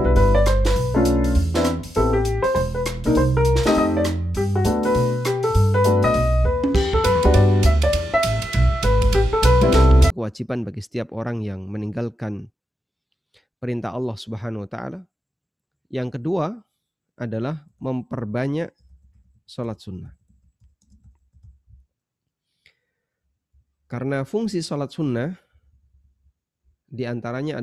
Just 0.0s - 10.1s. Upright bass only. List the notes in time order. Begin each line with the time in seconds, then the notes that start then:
0.04 B1
0.16 G1
0.76 B1
1.36 E2
1.85 muted upright bass stroke
1.97 A1
2.45 muted upright bass stroke
2.55 E1
3.05 B1
3.16 C2
3.65 muted upright bass stroke
3.76 F2
4.35 G2
4.64 D2
4.95 B2
5.55 G2
6.04 A#1
6.15 B1
6.44 D#2
6.75 E2
7.05 F#2
7.15 E2
7.25 D2
7.34 G2
7.64 D2
7.93 E2
8.13 muted upright bass stroke
8.24 A1
8.43 muted upright bass stroke
8.54 B1
8.72 muted upright bass stroke
8.83 G#1
9.13 A1
9.32 muted upright bass stroke
9.42 B1
9.73 C2
10.01 E2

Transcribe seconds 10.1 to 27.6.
kewajiban bagi setiap orang yang meninggalkan perintah Allah Subhanahu wa taala. Yang kedua adalah memperbanyak sholat sunnah. Karena fungsi sholat sunnah di antaranya